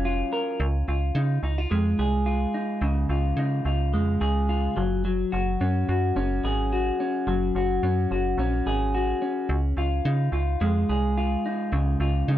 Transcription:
Already playing: F1 F#3 C#4 A#4
0.05 F4
0.33 A#4
0.60 C#2
0.88 C#2 F4
1.15 C#3 D#4
1.43 C#2 D#4
1.58 F4
1.71 F2 G#3
1.99 C2 G#4
2.26 F4
2.54 D#4
2.82 C#2 C#3
3.09 C#2 F4
3.37 C#3 D#4
3.65 C#2 F4
3.94 F2 G#3
4.21 C#2 G#4
4.49 F4
4.76 F#1 F#3
5.05 F#3
5.32 F#1 F#4
5.61 F#2 C#4
5.89 F#2 F#4
6.16 F#1 C#4
6.44 G#1 G#4
6.73 F#4
7.00 C#4
7.27 F#1 F#3
7.55 F#1 F#4
7.83 F#2 C#4
8.11 F#1 F#4
8.38 A#1 C#4
8.66 G#1 G#4
8.94 F#4
9.22 C#4
9.49 C#2
9.77 C#2 F4
10.05 C#3 D#4
10.32 C#2 F4
10.61 F2 G#3
10.89 C2 G#4
11.18 F4
11.46 D#4
11.72 C#2 C#3
12.00 C#2 F4
12.28 C#3 D#4

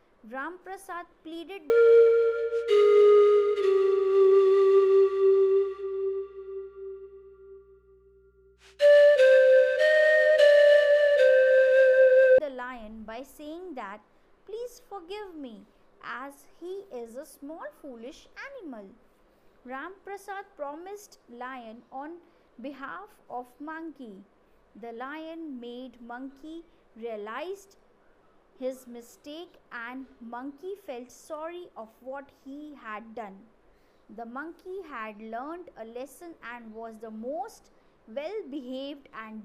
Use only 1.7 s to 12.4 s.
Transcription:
Already playing: A#4 F6
2.69 G#4
3.56 G#4
3.62 G4
8.81 D5
9.18 C5
9.78 D#5
10.38 D5
11.18 C5

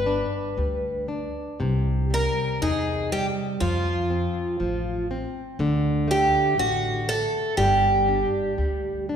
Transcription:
Already playing: G1 G3 B4
0.06 D4
0.57 D2 G3
1.08 D4
1.60 C2 C3
2.10 G3 A#4
2.62 E2 D#4 G#4
3.12 G3 G4
3.60 F2 F3 F4
4.10 C4
4.60 A1 F3
5.11 C4
5.59 D2 D3
6.08 A3 G4
6.58 A1 D3 F#4
7.08 A3 A4
7.57 G1 G3 G4
8.08 D4
8.58 D2 G3
9.09 D4

